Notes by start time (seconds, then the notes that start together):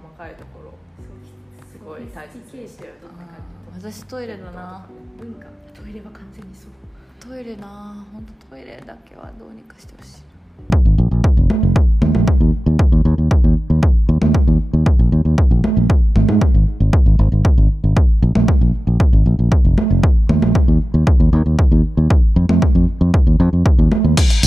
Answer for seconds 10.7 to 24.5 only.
10.72 kick
10.85 G#1
10.98 A#1
11.11 A#1
11.24 kick
11.37 F1
11.50 high conga
11.63 F1
11.76 kick
12.02 D#2, high conga
12.15 A#1, high conga
12.28 kick
12.41 D#2
12.66 D#2
12.79 kick
12.92 D#2
13.05 D#2
13.18 D#2
13.31 kick
13.44 D#2
13.70 D#2
13.83 kick
14.09 D#2
14.22 D#2, high conga
14.34 kick
14.48 D#2
14.73 D#2
14.86 kick
14.99 A#1
15.12 D#2
15.25 D#2
15.38 kick
15.51 A#1
15.64 high conga
15.77 A#1
15.90 kick
16.16 G#1, high conga
16.28 G#2, high conga
16.41 kick
16.54 G#1
16.80 G#1
16.93 kick
17.06 G#1
17.19 G#1
17.32 G#1
17.45 kick
17.58 G#1
17.84 G#1
17.97 kick
18.22 A#1
18.35 A#1, high conga
18.48 kick
18.61 A#1
18.87 A#1
19.00 kick
19.13 G#1
19.26 A#1
19.39 A#1
19.52 kick
19.65 F1
19.78 high conga
19.90 F1
20.03 kick
20.29 D#2, high conga
20.42 A#1, high conga
20.55 kick
20.68 D#2
20.94 D#2
21.07 kick
21.20 D#2
21.33 D#2
21.46 D#2
21.59 kick
21.72 D#2
21.97 D#2
22.10 kick
22.36 F2
22.49 F2, high conga
22.62 kick
22.75 F2
23.01 F2
23.14 kick
23.27 D#2
23.40 F2
23.53 F2
23.66 kick
23.79 D#2
23.92 high conga
24.04 D#2
24.17 kick, closed hi-hat, crash, tambourine
24.30 closed hi-hat, tambourine
24.43 A#1, closed hi-hat, tambourine